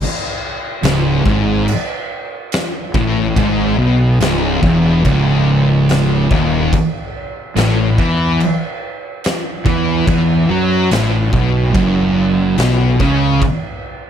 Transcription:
0.83 C#1 C#2, snare, crash
1.25 G#1 G#2, kick
1.68 crash
2.52 snare, crash
2.94 A1 A2, kick
3.37 G#1 G#2, kick, crash
3.79 B1 B2
4.20 C#1 C#2, snare, crash
4.62 E1 E2, kick
5.04 C#1 C#2, kick, crash
5.89 snare, crash
6.31 D#1 D#2, kick
6.73 kick, crash
7.56 A1 A2, snare, crash
7.98 E2 E3, kick
8.40 crash
9.24 snare, crash
9.65 E2 E3, kick
10.07 E2 E3, kick, crash
10.49 F#2 F#3
10.91 A1 A2, snare, crash
11.33 B1 B2, kick
11.75 F#1 F#2, kick, crash
12.58 B1 B2, snare, crash
13.00 C#2 C#3, kick
13.42 kick, crash

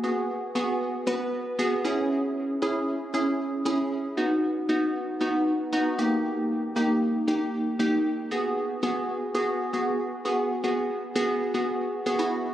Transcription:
0.03 B3 F#4 G#4
0.55 B3 F#4 G#4
1.07 B3 F#4 B4
1.59 B3 F#4 G#4
1.84 C#4 E4 G#4
2.62 C#4 E4 G#4
3.14 C#4 E4 G#4
3.65 C#4 E4 G#4
4.17 B3 D#4 F#4
4.69 B3 D#4 F#4
5.21 B3 D#4 F#4
5.72 B3 D#4 F#4
5.98 A#3 D#4 G4
6.76 A#3 D#4 G4
7.28 A#3 D#4 G4
7.79 A#3 D#4 G4
8.31 B3 F#4 G#4
8.83 B3 F#4 G#4
9.35 B3 F#4 G#4
9.73 B3 F#4 G#4
10.25 B3 F#4 G#4
10.64 B3 F#4 G#4
11.15 B3 F#4 G#4
11.54 B3 F#4 G#4
12.06 B3 F#4 G#4
12.19 B3 E4 F#4

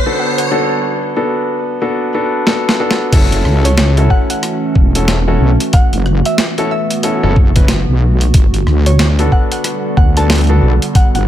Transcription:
Already playing: D3 G3 B3 F#4, riser
0.06 B3 D4 F#4 A4
0.20 F#5
0.38 F#5, closed hi-hat
0.51 B3 D4 F#4 A4
1.16 B3 D4 F#4 A4
1.82 B3 D4 F#4 A4
2.14 B3 D4 F#4 A4
2.47 B3 D4 F#4 A4, snare
2.69 snare
2.80 B3 D4 F#4 A4
2.91 snare
3.12 F#1 E3 A3 C#4 E4 F#4 A4, kick, closed hi-hat, crash
3.32 closed hi-hat
3.45 C#2, cross-stick
3.65 C#5, closed hi-hat
3.78 C#5, snare, closed hi-hat
3.97 C#4 E4 F#4 A4, closed hi-hat
4.10 F#5, kick
4.30 F#5, closed hi-hat
4.43 cross-stick, closed hi-hat
4.75 E1, kick
4.95 C#4 E4 F#4 A4, closed hi-hat
5.08 snare, closed hi-hat
5.28 C#4 E4 F#4 A4
5.40 B1
5.60 closed hi-hat
5.73 B3 F#5, kick, closed hi-hat
5.93 F#1, closed hi-hat
6.06 cross-stick
6.25 E5, closed hi-hat
6.38 snare, closed hi-hat
6.58 C#4 E4 F#4 A4, closed hi-hat
6.71 E5
6.91 closed hi-hat
7.03 C#4 E4 F#4 A4, closed hi-hat
7.23 F#1 C#4 E4 F#4 A4
7.36 kick
7.56 C#4 E4 F#4 B4, kick, closed hi-hat
7.68 snare, closed hi-hat
7.88 B1
8.21 closed hi-hat
8.34 G1 D3 G3 B3, kick, closed hi-hat
8.54 closed hi-hat
8.66 D2, cross-stick
8.86 C#5, closed hi-hat
8.99 C#5, snare, closed hi-hat
9.19 B3 D4 F#4 A4, closed hi-hat
9.32 F#5, kick
9.52 F#5, closed hi-hat
9.64 cross-stick, closed hi-hat
9.97 D2 F#5, kick
10.17 B3 D4 F#4 A4 A5, closed hi-hat
10.30 snare, closed hi-hat
10.33 closed hi-hat
10.35 closed hi-hat
10.38 closed hi-hat
10.41 closed hi-hat
10.44 closed hi-hat
10.47 B3 D4 F#4 A4, closed hi-hat
10.62 B1
10.82 closed hi-hat
10.95 F#5, kick, closed hi-hat
11.14 G1 F#5, closed hi-hat

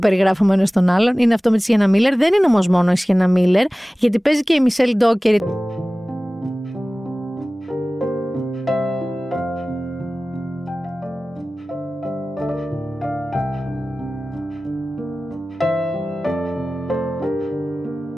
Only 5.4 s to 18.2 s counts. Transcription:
5.42 C5
5.46 A2 A4
5.78 E3
6.08 C4
6.42 C3
6.75 G3
7.05 C4
7.37 G2
7.68 D3 G4 A#4
8.01 A#3 G4 C5
8.34 C3
8.67 G3 C5 E5
9.01 E4
9.31 F2 C5 F5
9.68 C3
10.00 F3
10.33 C3
10.67 G5
10.84 F5
11.02 A3 D5
11.36 G2
11.69 D3 C5 E5
12.03 G3 C5 E5
12.37 D2 A4 D5
12.41 E5
12.49 A#4 D5
12.71 A2
13.01 D3 D5 F5
13.33 C2 E5 G5
13.66 G2
13.99 C3
14.33 G2
14.65 D3
14.98 A#3
15.31 G2
15.60 E3 C5 E5
15.94 G3
16.24 F2 A4 D5
16.56 C3
16.88 A3 A4 C5
17.19 G2 G4 A#4
17.51 D3
17.84 A#3

